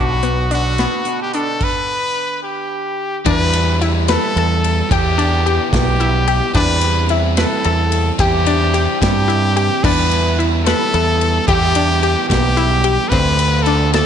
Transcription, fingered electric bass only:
0.00 0.85 B1 medium
3.26 4.16 E2 loud
4.36 4.81 E2 loud
4.91 5.58 E2 loud
5.73 6.40 B1 loud
6.54 7.44 E2 loud
7.65 8.10 E2 loud
8.19 8.86 E2 loud
9.02 9.68 G2 loud
9.84 10.72 E2 loud
10.94 11.38 E2 loud
11.48 12.14 E2 loud
12.30 12.97 B1 loud
13.12 14.01 D2 loud

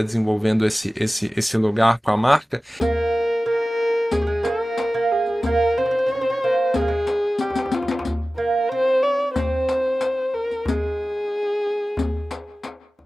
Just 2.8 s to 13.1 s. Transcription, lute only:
2.82 3.43 A#3 medium
3.46 4.14 A#3 medium
4.13 4.20 G#3 medium
4.22 4.26 G3 medium
4.27 4.46 G#3 medium
4.43 4.93 A#3 medium
4.94 5.40 A#3 medium
5.46 5.77 A#3 medium
5.78 5.84 C4 medium
5.86 5.90 C4 medium
5.91 5.97 C4 medium
5.99 6.05 C4 medium
6.06 6.14 C4 medium
6.15 6.20 C4 medium
6.21 6.29 C4 medium
6.30 6.37 C4 medium
6.44 6.77 A#3 medium
6.75 6.82 G#3 medium
6.81 6.88 A#3 medium
6.88 7.40 G#3 medium
7.41 8.02 G3 medium
8.38 8.71 A#3 medium
8.72 9.37 C4 medium
9.38 10.72 C4 medium
10.68 12.60 G#3 medium

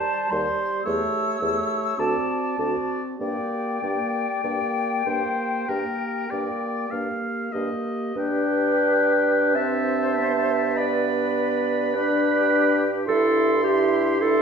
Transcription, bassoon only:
0.31 0.47 D#2 soft
0.86 1.02 E2 soft
1.41 1.57 E2 soft
1.98 2.14 D2 soft
2.58 2.74 D2 soft
3.21 3.37 G2 soft
3.83 3.99 G2 soft
4.44 4.60 G2 soft
5.07 5.23 G2 soft
5.69 5.85 G2 soft
6.32 6.48 G2 soft
6.92 7.08 G2 soft
7.55 7.71 G2 soft
8.16 13.04 G2 soft
13.08 14.41 G2 medium

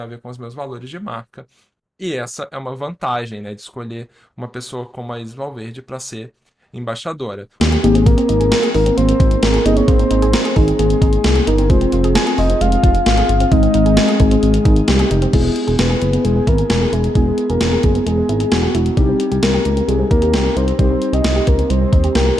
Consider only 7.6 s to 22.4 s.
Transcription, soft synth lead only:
7.84 7.96 G4 medium
7.95 8.06 G#4 medium
8.06 8.70 A#4 loud
8.75 8.96 A#4 medium
8.97 9.44 C5 loud
9.43 9.67 A#4 loud
9.65 9.78 D#5 loud
9.77 9.87 C#5 loud
9.88 10.57 C5 loud
10.56 10.78 G#4 medium
10.79 11.48 G#4 loud
11.47 11.58 A#4 medium
11.59 11.71 A#4 medium
11.70 12.15 C5 loud
12.38 12.63 D#5 loud
12.61 13.06 F5 loud
13.06 13.53 F5 loud
13.52 14.22 D#5 loud
14.20 14.88 G#4 medium
14.89 15.36 G4 medium
15.34 15.81 G#4 medium
15.80 16.24 B4 medium
16.25 16.49 G#4 medium
16.48 16.70 A#4 medium
16.71 16.95 A#4 medium
16.93 17.15 G#4 medium
17.16 17.47 G#4 medium
17.50 17.86 A#4 loud
17.84 18.06 G#4 medium
18.07 18.54 G#4 loud
18.52 18.97 F#4 medium
18.98 19.44 G4 loud
19.43 19.90 A#4 loud
19.89 20.10 G#4 medium
20.11 20.32 A#4 loud
20.34 20.58 A#4 loud
20.57 20.79 C5 medium
20.79 21.15 C5 loud
21.13 21.49 D#5 loud
21.47 21.71 A#4 medium
21.70 22.15 C5 loud
22.15 22.39 A#4 loud

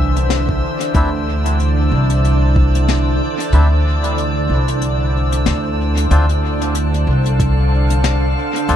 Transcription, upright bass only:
0.00 0.60 C2 medium
0.95 1.89 D2 loud
1.92 3.18 C2 medium
3.53 4.47 D2 loud
4.49 5.46 C2 medium
5.46 6.08 D2 medium
6.11 7.05 D2 loud
7.07 8.34 C2 medium
8.69 8.76 D2 loud

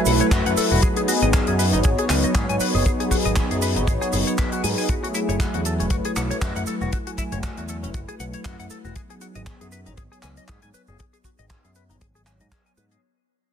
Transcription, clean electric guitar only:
0.07 0.11 F#5 medium
0.21 0.26 C#5 medium
0.32 0.42 F#4 medium
0.46 0.52 F#5 medium
0.57 0.64 A4 medium
0.71 0.80 F#4 medium
0.83 0.87 G#4 medium
0.97 1.00 G#4 medium
1.08 1.12 F#4 medium
1.22 1.28 D#5 medium
1.34 1.40 G#4 medium
1.48 1.53 G#4 medium
1.59 1.66 B4 medium
1.73 1.79 D#4 medium
1.84 1.89 G#4 medium
1.99 2.04 G#4 medium
2.10 2.14 G#5 medium
2.24 2.29 D#5 medium
2.35 2.46 G#4 medium
2.49 2.55 G#5 medium
2.61 2.68 B4 medium
2.75 2.83 G#4 medium
2.86 2.90 G#4 medium
3.00 3.03 G#4 medium
3.11 3.15 F#4 medium
3.25 3.31 D#5 medium
3.37 3.44 G#4 medium
3.51 3.56 G#4 medium
3.62 3.69 B4 medium
3.76 3.82 D#4 medium
3.87 3.92 G#4 medium
4.01 4.07 G#4 loud
4.13 4.17 G#4 medium
4.27 4.33 C#5 medium
4.38 4.49 B4 medium
4.53 4.61 F#4 medium
4.64 4.68 G#5 medium
4.78 4.84 G#5 medium
4.89 4.94 F#4 medium
5.03 5.07 F#4 medium
5.14 5.19 E4 medium
5.29 5.34 C#5 medium
5.40 5.47 F#4 medium
5.54 5.60 F#4 medium
5.66 5.73 A4 medium
5.80 5.85 C#4 medium
5.91 5.95 F#4 medium
6.05 6.11 G#4 loud
6.16 6.21 F#5 medium
6.31 6.36 C#5 medium
6.42 6.52 F#4 medium
6.56 6.62 F#5 medium
6.67 6.74 A4 medium
6.82 6.90 F#4 medium
6.93 6.97 F#4 medium
7.07 7.10 F#4 medium
7.18 7.22 E4 medium
7.32 7.38 C#5 medium
7.44 7.51 F#4 medium
7.58 7.63 F#4 medium
7.69 7.76 A4 medium
7.83 7.89 C#4 medium
7.95 7.99 F#4 medium
8.09 8.14 G#4 medium
8.20 8.24 F#5 medium
8.34 8.40 C#5 medium
8.45 8.56 F#4 medium
8.60 8.65 F#5 medium
8.71 8.78 A4 medium
8.85 8.93 F#4 medium
8.96 9.00 G#4 medium
9.10 9.14 G#4 medium
9.21 9.26 F#4 medium
9.35 9.41 D#5 medium
9.47 9.54 G#4 medium
9.61 9.67 G#4 medium
9.72 9.79 B4 medium
9.86 9.92 D#4 medium
9.97 10.02 G#4 medium
10.12 10.17 G#4 medium
10.23 10.27 G#5 medium
10.37 10.43 D#5 medium
10.48 10.59 G#4 medium
10.63 10.68 G#5 medium
10.74 10.81 B4 medium
10.88 10.97 G#4 medium
10.99 11.04 G#4 medium
11.13 11.17 G#4 medium
11.25 11.29 F#4 medium
11.39 11.45 D#5 medium
11.50 11.57 G#4 medium
11.64 11.70 G#4 medium
11.76 11.83 B4 medium
11.90 11.95 D#4 medium
12.01 12.05 G#4 medium
12.15 12.21 G#4 medium
12.26 12.31 G#5 medium
12.41 12.46 D#5 medium
12.52 12.63 G#4 medium
12.66 12.72 G#5 medium
12.77 12.84 B4 medium
12.91 13.00 G#4 medium

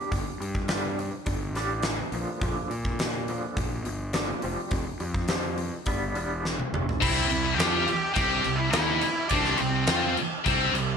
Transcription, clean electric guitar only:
0.11 0.37 G3 medium
0.11 0.37 D4 medium
0.41 0.66 G3 medium
0.41 0.66 D4 medium
0.68 0.96 G3 medium
0.68 0.96 D4 medium
0.68 0.96 G4 medium
0.98 1.24 G3 medium
0.98 1.24 D4 medium
1.26 1.52 G3 medium
1.26 1.52 D4 medium
1.56 1.83 G3 medium
1.56 1.83 D4 medium
1.56 1.83 G4 medium
1.85 2.10 G3 medium
1.85 2.11 D4 medium
2.13 2.40 A#2 medium
2.13 2.41 D3 medium
2.13 2.41 F3 medium
2.42 2.69 A#2 medium
2.42 2.70 D3 medium
2.42 2.69 F3 medium
2.70 2.96 A#2 medium
2.70 2.97 F3 medium
3.01 3.26 A#2 medium
3.01 3.26 F3 medium
3.29 3.55 A#2 medium
3.29 3.56 D3 medium
3.29 3.56 F3 medium
3.56 3.83 A#2 medium
3.56 3.83 F3 medium
3.86 4.12 A#2 medium
3.86 4.12 F3 medium
4.13 4.41 A#2 medium
4.13 4.42 D3 medium
4.13 4.41 F3 medium
4.43 4.70 F3 medium
4.43 4.70 G3 medium
4.43 4.71 C4 medium
4.71 4.98 F3 medium
4.71 4.98 G3 medium
5.00 5.26 F3 medium
5.00 5.27 G3 medium
5.29 5.56 F3 medium
5.29 5.56 G3 medium
5.29 5.57 C4 medium
5.57 5.84 F3 medium
5.57 5.84 G3 medium
5.86 6.14 G3 medium
5.86 6.14 B3 medium
5.86 6.14 D4 medium
6.15 6.43 G3 medium
6.15 6.43 B3 medium
6.15 6.43 D4 medium
6.45 6.71 G3 medium
6.45 6.71 D4 medium
6.74 6.99 G3 medium
6.74 7.00 D4 medium

